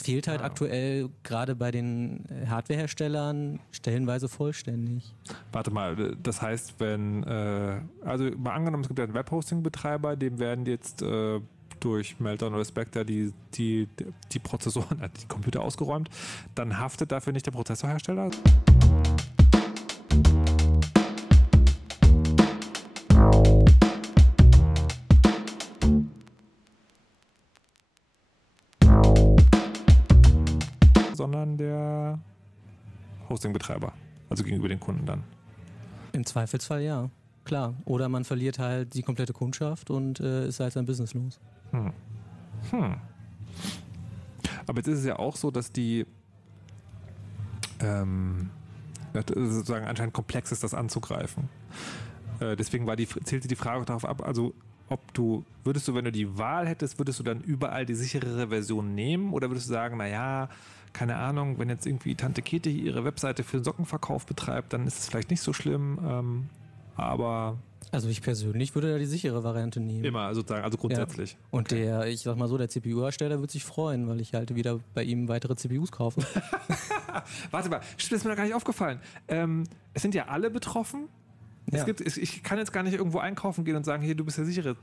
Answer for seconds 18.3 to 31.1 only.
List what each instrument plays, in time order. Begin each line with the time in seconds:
18.32 closed hi-hat
18.46 kick, closed hi-hat
18.67 upright bass B1, kick, closed hi-hat
18.81 upright bass D#2, closed hi-hat
19.05 closed hi-hat
19.18 closed hi-hat
19.39 kick, closed hi-hat
19.52 snare, closed hi-hat
19.76 closed hi-hat
19.89 closed hi-hat
20.11 upright bass D2, closed hi-hat
20.25 upright bass D#2, closed hi-hat
20.47 closed hi-hat
20.59 closed hi-hat
20.82 closed hi-hat
20.96 snare, closed hi-hat
21.18 closed hi-hat
21.31 kick, closed hi-hat
21.53 upright bass C#2, kick, closed hi-hat
21.67 closed hi-hat
21.90 closed hi-hat
22.03 upright bass D#2, kick, closed hi-hat
22.25 closed hi-hat
22.38 snare, closed hi-hat
22.62 closed hi-hat
22.75 closed hi-hat
22.96 closed hi-hat
23.10 upright bass G#1, kick, closed hi-hat
23.32 closed hi-hat
23.45 closed hi-hat
23.67 kick, closed hi-hat
23.82 snare, closed hi-hat
24.04 closed hi-hat
24.17 kick, closed hi-hat
24.39 upright bass B1, kick, closed hi-hat
24.53 upright bass D#2, closed hi-hat
24.76 closed hi-hat
24.90 closed hi-hat
25.11 kick, closed hi-hat
25.24 snare, closed hi-hat
25.47 closed hi-hat
25.60 closed hi-hat
25.82 upright bass D2, closed hi-hat
28.82 upright bass G#1, kick, closed hi-hat
29.04 closed hi-hat
29.16 closed hi-hat
29.38 kick, closed hi-hat
29.53 snare, closed hi-hat
29.75 closed hi-hat
29.88 kick, closed hi-hat
30.10 upright bass B1, kick, closed hi-hat
30.24 upright bass D#2, closed hi-hat
30.47 closed hi-hat
30.61 closed hi-hat
30.82 kick, closed hi-hat
30.95 snare, closed hi-hat